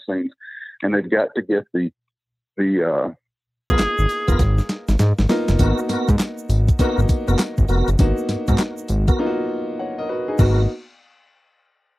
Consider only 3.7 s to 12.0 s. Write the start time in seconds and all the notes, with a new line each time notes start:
Already playing: A#3 B3 D#4 F4 G#4
3.70 A#4
3.79 G#1, snare, clap, closed hi-hat, tambourine, shaker
3.98 G#1, shaker
4.09 open hi-hat, tambourine, shaker
4.28 F1 B3 F4 A#4, kick, closed hi-hat, shaker
4.39 G#1, kick, snare, closed hi-hat, shaker
4.58 snare, shaker
4.69 snare, closed hi-hat
4.88 G#1, snare, closed hi-hat, shaker
4.99 G#2, snare, closed hi-hat, shaker
5.18 G#1, snare, shaker
5.29 A#3 B3 D#4 F4, snare, open hi-hat, shaker
5.48 F#1, snare, closed hi-hat, shaker
5.59 G#1 A#3 B3 D#4 F#4 A#4, kick, closed hi-hat, tambourine, shaker
5.78 shaker
5.89 G#2 B3 F#4 A#4, snare, closed hi-hat, tambourine
6.08 G#2, kick, closed hi-hat, shaker
6.19 snare, clap, closed hi-hat, tambourine, shaker
6.38 shaker
6.49 G#1, closed hi-hat, tambourine, shaker
6.68 kick, closed hi-hat, shaker
6.79 A#3 B3 D#4 F#4 A#4, kick, closed hi-hat, tambourine, shaker
6.98 G#1, shaker
7.09 kick, closed hi-hat, tambourine, shaker
7.28 F#1 B3 F#4 A#4, closed hi-hat, shaker
7.39 snare, clap, closed hi-hat, tambourine, shaker
7.57 G#1, kick, shaker
7.68 F1 B3 F#4 A#4, open hi-hat, shaker
7.88 F#1, closed hi-hat, shaker
7.98 G#1 A#3 B3 D#4 F#4, kick, closed hi-hat, tambourine, shaker
8.18 shaker
8.29 G#2, snare, closed hi-hat, tambourine
8.48 G#2 B3 F#4 A#4, kick, closed hi-hat, shaker
8.58 snare, clap, closed hi-hat, tambourine, shaker
8.77 shaker
8.88 G#1, closed hi-hat, tambourine, shaker
9.07 B3 F#4 A#4, kick, closed hi-hat, shaker
9.19 A#3 B3 D#4 F4
9.26 F#4
9.79 C#5 F#5
9.98 A#4 D#5
10.09 F#4 B4
10.28 D#4 G#4
10.38 G#1 A#3 B3 D#4 F#4 A#4, kick, crash, shaker